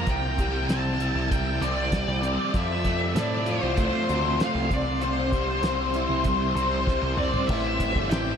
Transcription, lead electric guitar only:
Already playing: A#5
0.10 G5
0.70 A5
1.31 G5
1.62 D5
2.56 E5
3.18 D5
3.51 C5
3.80 C5
4.43 F5
4.74 D5
5.02 C5
6.56 C5
7.18 D5
7.47 E5
8.10 G5

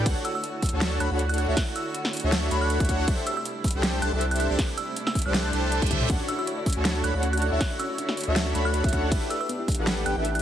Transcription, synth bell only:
0.25 E6
0.35 E6
1.00 F#6
1.29 F#6
1.38 F#6
1.57 F#6
1.76 E6
2.61 F#6
3.27 E6
3.37 E6
4.02 F#6
4.31 F#6
4.40 F#6
4.78 E6
5.07 E6
5.15 E6
5.26 F#6
6.28 E6
6.39 E6
7.04 F#6
7.33 F#6
7.42 F#6
7.61 F#6
7.79 E6
8.65 F#6
9.30 E6
9.41 E6
10.06 F#6
10.35 F#6

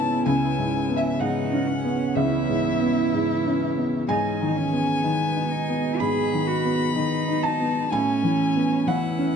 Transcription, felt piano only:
Already playing: C#2 G#2 B3 C#4 G#5 A5 B5
0.26 C#2 G#5
0.58 G#2
0.89 B3
0.96 E5
1.20 G#2 F#5
1.53 C#4
1.84 B3
2.16 C#2 E5
2.49 G#2
2.82 B3
3.14 G#2
3.46 C#4
3.77 B3
4.08 G#2 G#5
4.41 D#3
4.73 B3
5.04 D#3
5.37 D#4
5.69 B3
6.00 G#2 B5
6.33 D#3
6.65 B3
6.96 D#3
7.28 D#4
7.43 A5
7.60 B3
7.92 A2 G#5
8.23 E3
8.56 B3
8.87 E3 F#5
9.18 C#4

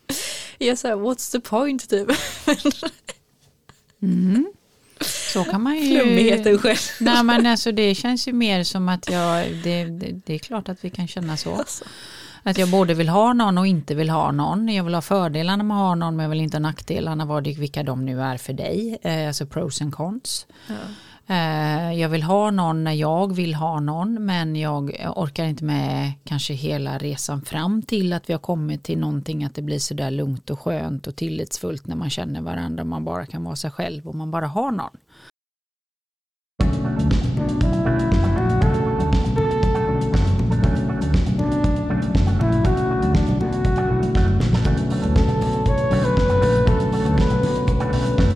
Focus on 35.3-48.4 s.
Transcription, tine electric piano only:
36.61 D3 F#3 A3 C#4
37.86 D3 F#3 A3 C#4
38.61 D3 F#3 A3 C#4
39.87 D3 F#3 A3 C#4
40.62 D3 F#3 A3 C#4
41.89 D3 F#3 A3 C#4
42.64 D3 F#3 A3 C#4
43.89 D3 F#3 A3 E4
44.65 D3 F#3 A3 C#4
45.89 D3 F#3 A3 C#4
46.65 D3 F#3 A3 C#4
47.92 D3 F#3 A3 C#4

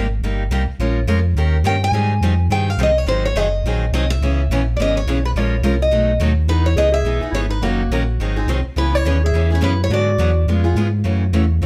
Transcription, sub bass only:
Already playing: G#1
0.22 G1
0.50 C2
0.68 C2
0.79 A#1
1.07 F2
1.35 D#2
1.63 G2
1.92 G#2
2.21 F2
2.50 G2
2.78 C2
3.06 G#1
3.34 F#1
3.63 A#1
3.92 C2
4.21 C#2
4.49 A#1
4.78 G#1
5.06 B1
5.35 A#1
5.62 C2
5.91 B1
6.19 D#2
6.48 E2
6.76 C#2
7.04 B1
7.21 B1
7.32 G#1
7.60 F#1
7.90 A#1
8.19 G#1
8.47 C2
8.64 C2
8.76 C#2
9.05 D#2
9.32 E2
9.62 F#2
9.90 G#2
10.18 E2
10.47 F2
10.75 G#2
11.04 F#2
11.32 E2
11.61 D#2

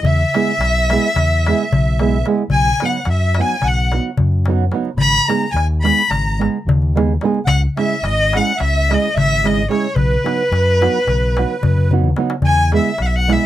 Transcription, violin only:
0.06 E5
2.52 G#5
2.85 F#5
3.11 E5
3.41 G#5
3.68 F#5
5.00 B5
5.28 A#5
5.52 G#5
5.83 B5
6.10 A#5
7.47 F#5
7.78 E5
8.06 D#5
8.36 F#5
8.63 E5
8.94 D#5
9.19 E5
9.47 D#5
9.71 C#5
9.96 B4
12.46 G#5
12.76 E5
13.02 F#5
13.06 E5
13.16 F#5
13.32 E5

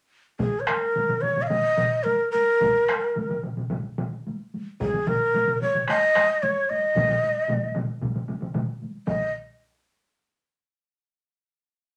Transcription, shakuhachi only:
0.40 G#4
0.60 C#5
0.67 A#4
1.21 C#5
1.42 F5
1.47 D#5
2.04 A#4
2.31 A#4
4.82 G#4
5.08 A#4
5.62 C#5
5.89 D#5
6.43 C#5
6.70 D#5
9.08 D#5

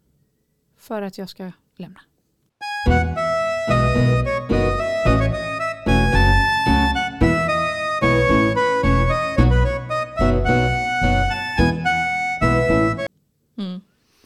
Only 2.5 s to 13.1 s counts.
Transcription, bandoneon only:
2.62 G#5
2.90 F#5
3.17 E5
3.70 D#5
4.26 C#5
4.52 D#5
4.79 E5
5.06 D#5
5.20 C#5
5.33 D#5
5.60 E5
5.88 G#5
6.14 A5
6.95 F#5
7.22 E5
7.48 D#5
8.02 C#5
8.56 B4
8.83 C#5
9.10 D#5
9.37 C#5
9.51 B4
9.64 C#5
9.90 D#5
10.17 E5
10.45 F#5
11.30 A5
11.57 G#5
11.85 F#5
12.41 E5
12.98 C#5

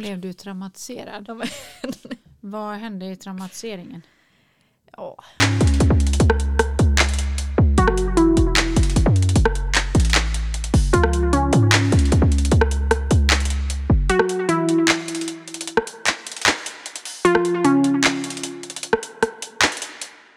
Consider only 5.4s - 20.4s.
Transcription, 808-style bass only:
Already playing: G#2
5.61 C#2
5.80 C#2
5.90 C#2
6.20 C#2
6.79 C#2
7.58 C#2
7.78 F#1
8.37 E1
8.76 F#1
8.96 F#1
9.06 F#2
9.36 F#1
9.95 A1
10.74 F#1
10.93 C#2
11.53 G#2
11.92 C#2
12.12 C#2
12.22 C#2
12.52 C#2
13.11 C#2
13.90 F#1

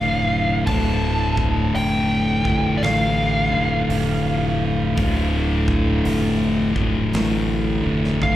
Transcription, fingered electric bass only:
Already playing: F1
0.67 D1
1.74 F1
2.82 A1
3.51 F1
3.88 F1
4.97 D1
6.05 F1
7.14 A1
7.84 F1
8.22 F1

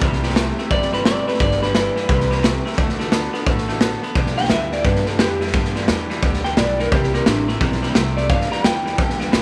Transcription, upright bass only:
0.01 C2
0.71 G1
1.40 G1
2.09 C2
2.78 D2
3.46 A1
4.15 B1
4.51 D2
4.85 G2
5.19 F2
5.54 G2
5.89 E2
6.23 D2
6.57 B1
6.92 C2
7.26 A1
7.61 B1
7.95 C2
8.30 G2
8.51 muted upright bass stroke
8.64 E2
8.98 D2
9.33 C#2

